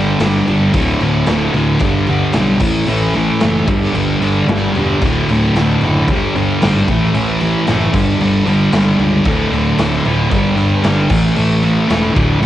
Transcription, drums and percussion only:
0.20 snare, crash
0.48 crash
0.74 kick, crash
1.01 crash
1.26 snare, crash
1.54 crash
1.79 kick, crash
2.07 crash
2.33 snare, crash
2.60 kick, crash
2.86 crash
3.13 crash
3.40 snare, crash
3.67 kick, crash
3.95 crash
4.22 crash
4.48 snare, crash
4.75 crash
5.02 kick, crash
5.29 crash
5.56 snare, crash
5.81 crash
6.08 kick, crash
6.35 crash
6.62 snare, crash
6.88 kick, crash
7.14 crash
7.40 crash
7.67 snare, crash
7.94 kick, crash
8.20 crash
8.47 crash
8.72 snare, crash
8.99 crash
9.25 kick, crash
9.53 crash
9.78 snare, crash
10.05 crash
10.31 kick, crash
10.57 crash
10.84 snare, crash
11.10 kick, crash
11.36 crash
11.63 crash
11.90 snare, crash
12.16 kick, crash
12.43 crash

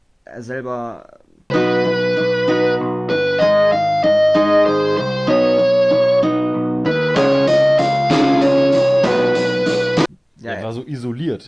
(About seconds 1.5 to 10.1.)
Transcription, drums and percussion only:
7.16 kick, closed hi-hat
7.47 closed hi-hat
7.79 closed hi-hat
8.10 kick, snare, closed hi-hat
8.41 closed hi-hat
8.72 closed hi-hat
9.04 kick, closed hi-hat
9.35 closed hi-hat
9.66 closed hi-hat
9.97 kick, snare, closed hi-hat

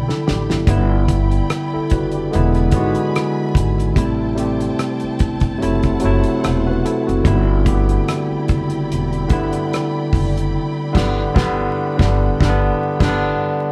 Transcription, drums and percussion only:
0.09 snare
0.28 snare
0.50 snare
0.67 kick, closed hi-hat
1.08 kick, closed hi-hat
1.31 closed hi-hat
1.50 cross-stick, closed hi-hat
1.90 kick, closed hi-hat
2.11 closed hi-hat
2.33 closed hi-hat
2.55 cross-stick, closed hi-hat
2.72 kick, closed hi-hat
2.95 closed hi-hat
3.16 cross-stick, closed hi-hat
3.55 kick, closed hi-hat
3.78 cross-stick, closed hi-hat
3.96 kick, closed hi-hat
4.38 closed hi-hat
4.61 closed hi-hat
4.79 cross-stick, closed hi-hat
5.00 closed hi-hat
5.19 kick, closed hi-hat
5.40 kick, closed hi-hat
5.62 closed hi-hat
5.83 kick, cross-stick, closed hi-hat
6.00 closed hi-hat
6.24 closed hi-hat
6.44 cross-stick, closed hi-hat
6.86 closed hi-hat
7.09 closed hi-hat
7.25 kick, closed hi-hat
7.66 kick, closed hi-hat
7.89 closed hi-hat
8.08 cross-stick, closed hi-hat
8.48 kick, closed hi-hat
8.70 closed hi-hat
8.92 closed hi-hat
9.13 closed hi-hat
9.29 kick, closed hi-hat
9.53 closed hi-hat
9.73 cross-stick, closed hi-hat
10.13 kick, open hi-hat
10.38 closed hi-hat
10.95 kick, snare, crash
11.36 kick, snare
11.99 kick, snare
12.40 kick, snare
13.00 kick, snare, crash

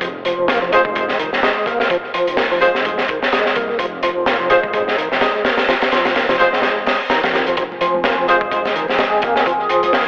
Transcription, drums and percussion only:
0.01 kick, closed hi-hat
0.25 closed hi-hat
0.48 snare, closed hi-hat
0.72 closed hi-hat
0.85 kick
0.95 kick, closed hi-hat
1.09 snare
1.19 closed hi-hat
1.33 snare
1.43 snare, closed hi-hat
1.66 kick, closed hi-hat
1.80 snare
1.90 kick, closed hi-hat
2.14 closed hi-hat
2.27 closed hi-hat
2.37 snare, open hi-hat
2.62 closed hi-hat
2.75 snare
2.85 kick, closed hi-hat
2.98 snare
3.08 kick, closed hi-hat
3.23 snare
3.32 snare, closed hi-hat
3.46 snare
3.55 kick, closed hi-hat
3.79 kick, closed hi-hat
4.03 closed hi-hat
4.26 snare, closed hi-hat
4.50 closed hi-hat
4.63 kick
4.73 kick, closed hi-hat
4.88 snare
4.98 closed hi-hat
5.12 snare
5.21 snare, closed hi-hat
5.45 snare, closed hi-hat
5.57 snare, closed hi-hat
5.69 snare, closed hi-hat
5.82 snare, closed hi-hat
5.92 snare, closed hi-hat
6.05 snare, closed hi-hat
6.16 snare, closed hi-hat
6.29 snare, closed hi-hat
6.39 closed hi-hat
6.53 snare
6.62 snare, closed hi-hat
6.86 snare, open hi-hat
7.10 snare, closed hi-hat
7.23 snare, closed hi-hat
7.34 snare, closed hi-hat
7.46 closed hi-hat
7.57 kick, closed hi-hat
7.72 muted conga
7.81 closed hi-hat, low conga
7.94 high conga
8.04 snare, closed hi-hat, muted conga
8.28 closed hi-hat, muted conga
8.41 kick
8.51 kick, closed hi-hat
8.65 snare, muted conga, high conga
8.76 closed hi-hat, low conga
8.88 snare, muted conga
8.98 snare, closed hi-hat
9.22 kick, closed hi-hat, muted conga, high conga
9.36 snare
9.46 kick, closed hi-hat, muted conga
9.69 closed hi-hat, low conga
9.83 closed hi-hat, muted conga, high conga
9.93 snare, open hi-hat

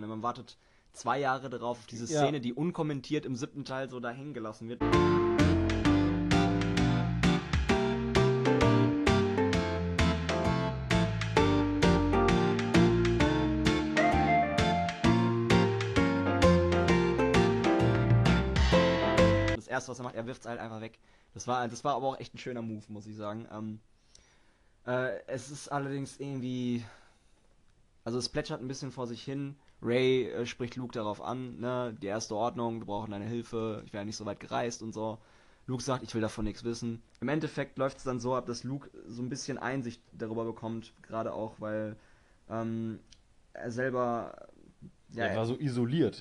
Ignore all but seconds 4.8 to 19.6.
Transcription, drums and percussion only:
4.93 kick, ride
5.39 kick, hi-hat pedal, ride
5.70 ride
5.85 kick, ride
6.31 kick, hi-hat pedal, ride
6.61 ride
6.77 kick, ride
7.23 kick, hi-hat pedal, ride
7.53 kick, ride
7.69 kick, ride
8.15 kick, hi-hat pedal, ride
8.45 ride
8.61 kick, ride
9.07 kick, hi-hat pedal, ride
9.53 kick, ride
9.99 kick, hi-hat pedal, ride
10.29 ride
10.45 kick
10.91 kick, hi-hat pedal, ride
11.21 ride
11.37 kick, ride
11.83 kick, hi-hat pedal, ride
12.28 kick, ride
12.59 ride
12.75 kick, hi-hat pedal, ride
13.05 ride
13.20 kick, ride
13.66 kick, hi-hat pedal, ride
13.97 ride
14.12 kick
14.58 kick, hi-hat pedal, ride
14.89 ride
15.04 kick, ride
15.50 kick, hi-hat pedal, ride
15.81 ride
15.96 kick, ride
16.42 kick, hi-hat pedal, ride
16.72 ride
16.88 kick, ride
17.34 kick, hi-hat pedal, ride
17.64 ride
17.80 floor tom
17.95 mid tom
18.10 mid tom
18.26 snare, hi-hat pedal
18.56 kick, crash
18.72 kick
19.18 kick, hi-hat pedal, ride
19.48 ride

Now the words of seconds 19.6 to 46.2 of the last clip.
Und das erste, was er macht, er wirft es halt einfach weg. Das war, das war aber auch echt ein schöner Move, muss ich sagen. Ähm, äh, es ist allerdings irgendwie. Also es plätschert ein bisschen vor sich hin. Ray äh, spricht Luke darauf an, ne, die erste Ordnung, wir brauchen deine Hilfe, ich wäre nicht so weit gereist und so. Luke sagt, ich will davon nichts wissen. Im Endeffekt läuft es dann so ab, dass Luke so ein bisschen Einsicht darüber bekommt, gerade auch, weil ähm, er selber ja, er war so isoliert.